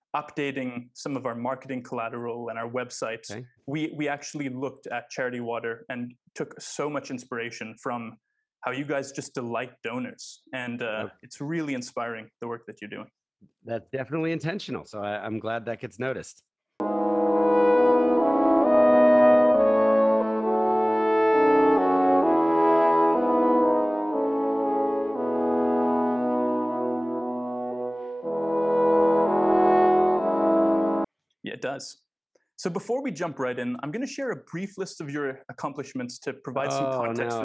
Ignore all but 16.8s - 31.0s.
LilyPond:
<<
  \new Staff \with { instrumentName = "French horn" } { \time 3/4 \key e \major \tempo 4 = 66 b'4. e'8 dis''4 | cis''8. a'16 a'4. fis'8 | gis'4 b'8. r16 a'8 gis'8 | gis'4 fis'4 r4 |
b'4 fis'4 e'4 | }
  \new Staff \with { instrumentName = "French horn" } { \time 3/4 \key e \major e'4 e'4 b4 | cis'8 r8 fis'8 e'8 dis'8 cis'8 | e'4 e'8 dis'8 cis'4 | e'4 dis'8 e'8 fis'8 b'8 |
e'2 e'4 | }
  \new Staff \with { instrumentName = "French horn" } { \time 3/4 \key e \major gis4 b8 cis'8 b4 | a4. r8 cis'4 | e'4 b8 dis'8 cis'4 | b2~ b8 r8 |
gis2 gis4 | }
  \new Staff \with { instrumentName = "French horn" } { \clef bass \time 3/4 \key e \major gis,2. | a,4. r8 fis,4 | e,4 gis,4 a,4 | b,2 b,8 r8 |
e,2 fis,4 | }
>>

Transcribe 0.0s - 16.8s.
updating some of our marketing collateral and our websites, okay. we we actually looked at Charity Water and took so much inspiration from how you guys just delight donors, and uh, okay. it's really inspiring the work that you're doing. That's definitely intentional. So I, I'm glad that gets noticed.